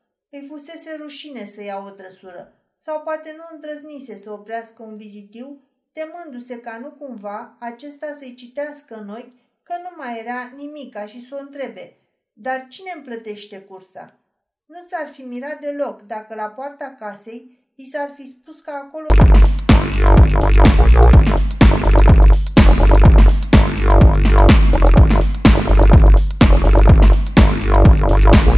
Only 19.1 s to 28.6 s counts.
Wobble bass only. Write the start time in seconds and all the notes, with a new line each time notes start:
Already playing: G1
19.69 G1
20.17 G1
20.41 G1
20.79 A#1
21.13 G1
21.61 G1
21.85 G1
22.57 F1
22.81 G1
23.53 G1
24.01 G1
24.73 F1
24.97 G1
25.45 G1
25.69 G1
26.41 F1
26.65 G1
27.37 G1
27.85 G1
28.09 G1
28.47 A#1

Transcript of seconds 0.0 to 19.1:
Îi fusese rușine să ia o trăsură sau poate nu îndrăznise să oprească un vizitiu, temându-se ca nu cumva acesta să-i citească în ochi că nu mai era nimica și să o întrebe, dar cine îmi plătește cursa? Nu s-ar fi mirat deloc dacă la poarta casei i s-ar fi spus că acolo